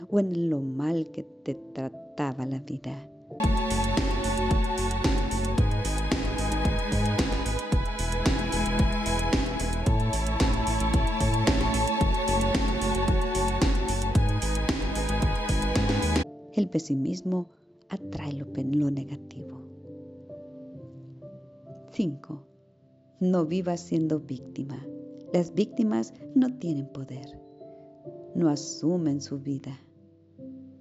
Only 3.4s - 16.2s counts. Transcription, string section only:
3.40 5.54 A3 medium
3.40 5.56 F#4 medium
3.40 5.54 C#5 medium
3.40 5.54 A5 medium
5.58 7.70 G#3 medium
5.58 7.70 D#4 medium
5.58 9.83 B4 medium
5.58 7.70 G#5 medium
7.72 9.84 G#3 medium
7.72 9.84 E4 medium
7.72 9.84 G#5 medium
9.86 14.11 A3 medium
9.86 11.99 E4 medium
9.86 14.11 C#5 medium
9.86 14.11 A5 medium
12.01 14.13 F#4 medium
14.15 16.24 G#3 medium
14.15 16.24 D#4 medium
14.15 16.24 B4 medium
14.15 16.24 G#5 medium

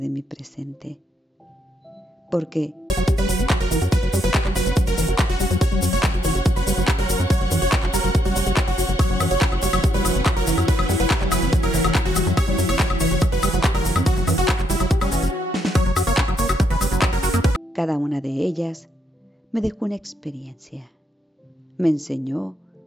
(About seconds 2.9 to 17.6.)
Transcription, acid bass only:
2.97 3.03 F#3 loud
3.08 3.17 G4 medium
3.18 3.27 G3 loud
3.29 3.41 F#3 medium
3.39 3.48 C#4 medium
3.50 3.59 F#3 medium
3.61 3.69 F#3 medium
3.71 3.80 E3 loud
3.82 3.85 F#4 medium
3.92 3.98 F#3 medium
4.03 4.09 F#3 medium
4.13 4.19 G3 loud
4.24 4.30 F#3 loud
4.34 4.43 G4 medium
4.45 4.54 G3 loud
4.56 4.68 F#3 medium
4.66 4.75 C#4 medium
4.77 4.86 F#3 medium
4.87 4.96 F#3 medium
4.98 5.07 E3 loud
5.08 5.12 F#4 medium
5.19 5.25 F#3 medium
5.30 5.35 F#3 medium
5.40 5.46 G3 loud
5.51 5.57 F#3 loud
5.61 5.70 G4 medium
5.72 5.81 G3 loud
5.82 5.94 F#3 medium
5.93 6.02 C#4 medium
6.03 6.12 F#3 medium
6.14 6.23 F#3 medium
6.25 6.34 E3 loud
6.35 6.39 F#4 medium
6.46 6.52 F#3 medium
6.56 6.62 F#3 medium
6.67 6.73 G3 loud
6.77 6.83 F#3 loud
6.88 6.97 G4 medium
6.99 7.07 G3 loud
7.09 7.21 F#3 medium
7.20 7.29 C#4 medium
7.30 7.39 F#3 medium
7.41 7.50 F#3 medium
7.51 7.60 E3 loud
7.62 7.66 F#4 medium
7.73 7.78 F#3 medium
7.83 7.89 F#3 medium
7.94 8.00 G3 loud
8.04 8.10 F#3 loud
8.15 8.24 G4 medium
8.25 8.34 G3 loud
8.36 8.45 G3 medium
8.46 8.52 G3 loud
8.57 8.63 F#3 loud
8.68 8.71 F#3 medium
8.78 8.87 F#4 medium
8.89 8.92 F#3 medium
8.99 9.08 F#3 medium
9.10 9.19 F#3 medium
9.20 9.29 E3 loud
9.31 9.35 F#4 medium
9.42 9.47 F#3 medium
9.52 9.58 F#3 medium
9.63 9.69 G3 loud
9.73 9.79 F#3 loud
9.84 9.93 G4 medium
9.94 10.03 G3 loud
10.05 10.17 F#3 medium
10.15 10.24 C#4 medium
10.26 10.35 F#3 medium
10.37 10.45 F#3 medium
10.47 10.56 E3 loud
10.58 10.61 F#4 medium
10.68 10.74 F#3 medium
10.79 10.85 F#3 medium
10.89 10.95 G3 loud
11.00 11.06 F#3 loud
11.11 11.19 G4 medium
11.21 11.30 G3 loud
11.32 11.44 F#3 medium
11.42 11.51 C#4 medium
11.53 11.62 F#3 medium
11.63 11.72 F#3 medium
11.74 11.83 E3 loud
11.84 11.88 F#4 medium
11.95 12.01 F#3 medium
12.06 12.12 F#3 medium
12.16 12.22 G3 loud
12.27 12.33 F#3 loud
12.37 12.46 G4 medium
12.48 12.57 G3 loud
12.58 12.70 F#3 medium
12.69 12.78 C#4 medium
12.79 12.88 F#3 medium
12.90 12.99 F#3 medium
13.01 13.10 E3 loud
13.11 13.15 F#4 medium
13.22 13.28 F#3 medium
13.32 13.38 F#3 medium
13.43 13.49 G3 loud
13.53 13.59 F#3 loud
13.64 13.73 G4 medium
13.75 13.84 G3 loud
13.85 13.97 F#3 medium
13.96 14.05 C#4 medium
14.06 14.15 F#3 medium
14.17 14.26 F#3 medium
14.27 14.36 E3 loud
14.38 14.42 F#4 medium
14.49 14.54 F#3 medium
14.59 14.65 F#3 medium
14.70 14.76 G3 loud
14.80 14.86 F#3 loud
14.91 15.00 G4 medium
15.01 15.10 G3 loud
15.12 15.24 E3 medium
15.22 15.28 F#3 medium
15.75 15.84 F#3 loud
15.86 15.92 F#3 medium
15.96 16.02 F#4 loud
16.07 16.13 A#3 loud
16.18 16.24 C#4 medium
16.28 16.34 F#3 loud
16.39 16.48 A#3 medium
16.49 16.53 F#4 loud
16.60 16.63 G3 loud
16.70 16.76 E3 loud
16.81 16.87 G3 medium
16.92 17.00 F#3 medium
17.02 17.11 F#3 loud
17.13 17.19 F#3 medium
17.23 17.29 F#4 loud
17.34 17.40 A#3 loud
17.44 17.50 C#4 medium

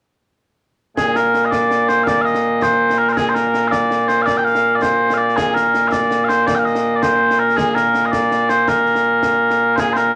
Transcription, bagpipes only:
0.97 10.15 A#2 medium
0.97 10.15 A#3 medium
0.97 1.16 G#4 medium
1.16 1.45 A#4 medium
1.45 1.51 D#5 medium
1.51 1.88 D5 loud
1.88 2.03 C5 medium
2.03 2.08 F5 loud
2.08 2.21 D5 loud
2.21 2.62 D#5 loud
2.21 2.25 F5 loud
2.62 2.98 C5 medium
2.98 3.09 A#4 medium
3.09 3.17 A#4 medium
3.09 3.13 C5 medium
3.17 3.29 G#4 loud
3.29 3.35 C5 medium
3.35 3.68 A#4 loud
3.68 4.08 D5 medium
3.68 3.71 F5 medium
4.08 4.22 C5 loud
4.22 4.37 D5 loud
4.22 4.26 F5 loud
4.37 4.45 G5 medium
4.45 4.75 F5 loud
4.75 4.82 D5 medium
4.82 5.14 C5 medium
5.14 5.37 D5 loud
5.14 5.18 F5 loud
5.37 5.54 G#4 loud
5.54 5.88 A#4 loud
5.88 6.24 D5 medium
5.88 5.92 F5 medium
6.24 6.46 C5 medium
6.24 6.28 F5 medium
6.46 6.55 D5 loud
6.55 6.65 F5 medium
6.55 6.59 G5 medium
6.65 6.96 D#5 loud
6.96 7.02 D5 medium
7.02 7.39 C5 medium
7.39 7.57 A#4 medium
7.57 7.75 G#4 medium
7.75 8.06 A#4 medium
8.06 8.12 D#5 medium
8.12 8.49 D5 medium
8.49 8.69 C5 medium
8.69 9.76 A#4 medium
9.76 9.93 G#4 medium
9.76 9.80 C5 medium
9.93 10.15 A#4 medium
9.93 9.97 C5 medium

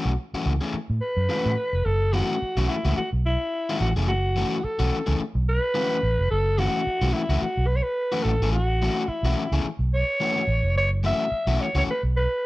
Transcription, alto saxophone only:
1.01 1.86 B4 loud
1.85 2.15 A4 loud
2.13 2.70 F#4 medium
2.69 2.97 E4 medium
2.97 3.10 F#4 medium
3.26 3.77 E4 medium
3.81 3.93 F#4 medium
4.08 4.66 F#4 loud
4.64 5.19 A4 medium
5.49 6.27 B4 loud
6.30 6.60 A4 loud
6.59 7.14 F#4 loud
7.13 7.43 E4 medium
7.41 7.68 F#4 loud
7.67 7.77 B4 loud
7.76 7.84 C#5 medium
7.82 8.24 B4 loud
8.23 8.52 A4 loud
8.52 9.09 F#4 loud
9.08 9.64 E4 medium
9.94 10.72 C#5 loud
10.77 10.90 C#5 loud
11.06 11.62 E5 loud
11.61 11.76 C#5 loud
11.78 11.83 C#5 loud
11.91 12.02 B4 loud
12.16 12.46 B4 loud

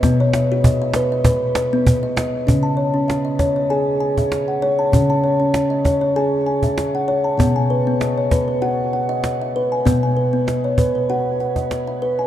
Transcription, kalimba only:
0.03 2.43 B2 medium
0.03 0.34 B3 medium
0.20 0.65 C#5 medium
0.35 0.80 E5 medium
0.52 0.81 F#4 medium
0.66 1.11 D#5 medium
0.82 1.26 E5 medium
0.96 1.24 B4 medium
1.12 1.56 D#5 medium
1.25 1.27 B4 medium
1.56 2.03 B4 medium
1.73 2.03 B3 medium
2.03 2.15 D#5 medium
2.17 2.47 D#5 medium
2.47 4.89 C#3 medium
2.47 2.78 C#4 medium
2.63 3.08 A5 soft
2.77 3.24 C#5 soft
2.94 3.25 C#4 medium
3.08 3.55 E5 soft
3.25 3.70 D#5 medium
3.39 3.55 C#5 medium
3.56 4.01 C#5 soft
3.70 4.01 G#4 medium
3.70 3.99 G#5 medium
4.00 4.48 G#5 medium
4.18 4.48 E5 medium
4.48 4.93 F#5 soft
4.62 4.93 C#5 medium
4.79 5.09 A5 soft
4.92 7.34 C#3 medium
4.92 5.24 C#4 medium
5.10 5.54 A5 soft
5.24 5.71 C#5 medium
5.40 5.70 C#4 medium
5.70 6.15 D#5 medium
5.85 6.00 C#5 medium
6.01 6.46 C#5 medium
6.16 6.47 G#4 medium
6.16 6.45 G#5 medium
6.46 6.94 G#5 soft
6.64 6.94 E5 medium
6.95 7.39 F#5 medium
7.08 7.39 C#5 medium
7.24 7.55 A5 soft
7.38 9.80 B2 medium
7.38 7.69 B3 medium
7.56 8.00 G#5 soft
7.70 8.17 B4 medium
7.87 8.17 B3 medium
8.01 8.48 D#5 medium
8.18 8.62 C#5 medium
8.32 8.47 B4 medium
8.48 8.93 B4 soft
8.62 8.93 F#4 medium
8.62 8.92 F#5 medium
8.93 9.40 F#5 medium
9.09 9.40 D#5 medium
9.42 9.86 E5 medium
9.56 9.86 B4 medium
9.72 10.02 G#5 soft
9.85 12.27 B2 medium
9.85 10.16 B3 medium
10.03 10.47 G#5 soft
10.17 10.64 B4 soft
10.33 10.63 B3 medium
10.47 10.94 D#5 soft
10.64 11.09 C#5 soft
10.78 10.94 B4 medium
10.95 11.40 B4 soft
11.10 11.40 F#4 medium
11.10 11.39 F#5 medium
11.40 11.87 F#5 soft
11.56 11.87 D#5 medium
11.88 12.27 E5 soft
12.02 12.27 B4 medium
12.19 12.27 G#5 soft

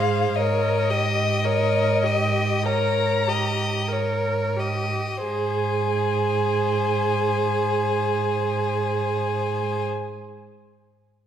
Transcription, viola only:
0.00 0.38 G#4 soft
0.39 0.92 A#4 soft
0.90 1.46 G4 soft
1.45 2.05 A#4 soft
2.04 2.66 G4 soft
2.66 3.29 A#4 soft
3.28 3.90 G4 soft
3.89 4.58 A#4 soft
4.57 5.23 G4 soft
5.24 9.85 G#4 soft

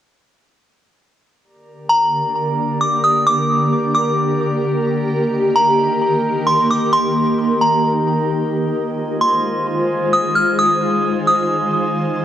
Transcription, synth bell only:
1.89 2.77 A#5 medium
2.81 3.02 D6 medium
3.04 3.25 D#6 medium
3.27 3.91 D6 loud
3.95 5.05 D6 medium
5.55 6.43 A#5 medium
6.47 6.68 C6 medium
6.70 6.92 D6 medium
6.93 7.57 C6 loud
7.61 8.72 A#5 medium
9.21 10.09 C6 medium
10.13 10.35 D#6 medium
10.35 10.57 F6 medium
10.59 11.24 D#6 medium
11.27 12.24 D#6 medium

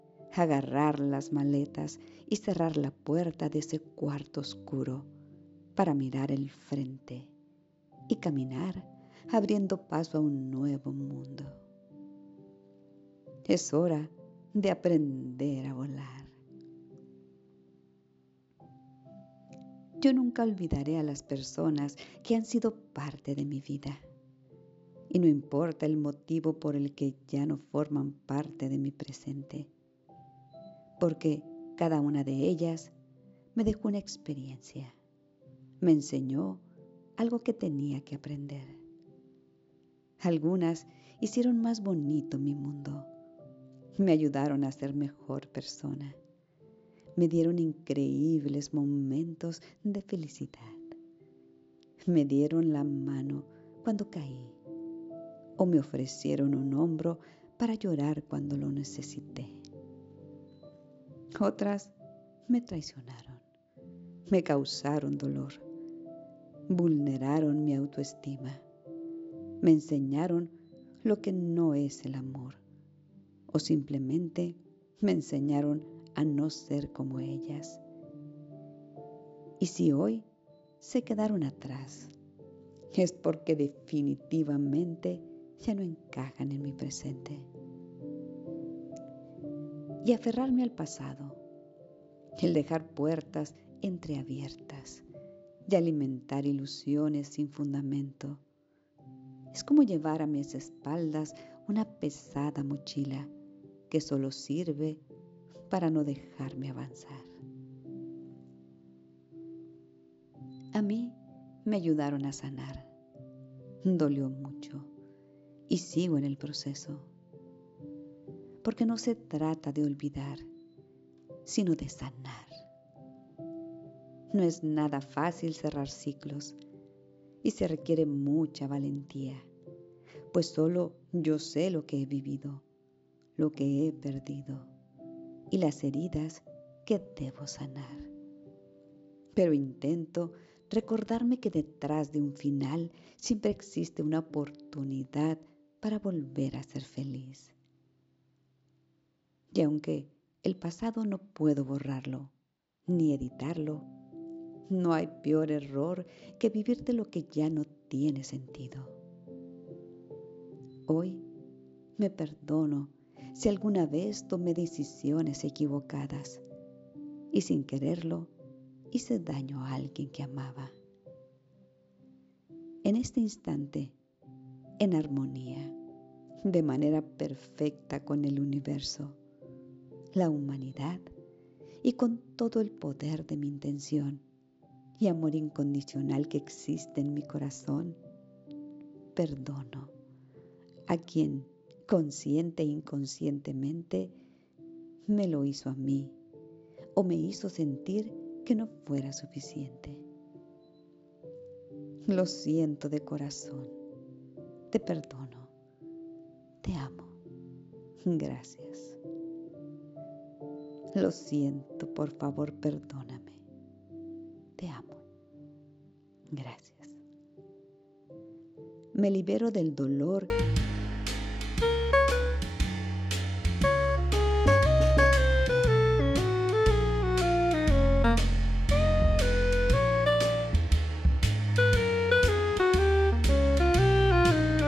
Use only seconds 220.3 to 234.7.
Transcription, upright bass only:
220.39 220.56 A1 medium
220.57 221.55 G#1 medium
221.58 222.39 C#2 medium
222.42 222.59 F2 medium
222.60 223.40 F#2 medium
223.44 223.60 F2 medium
223.61 224.42 C#2 medium
224.46 224.62 G2 medium
224.63 225.43 C2 medium
225.48 225.63 C2 medium
225.64 226.12 B1 medium
226.15 226.62 A1 medium
226.66 227.64 A#1 medium
227.67 228.65 F1 medium
228.68 229.66 F1 medium
229.69 230.50 A#1 medium
230.53 230.70 E2 medium
230.71 231.20 D#2 medium
231.23 231.72 G#2 medium
231.73 232.22 F#2 medium
232.23 232.54 F2 medium
232.56 muted upright bass stroke soft
232.74 233.23 D#2 medium
233.24 233.74 C#2 medium
233.75 234.24 B1 medium
234.25 234.68 A#1 medium

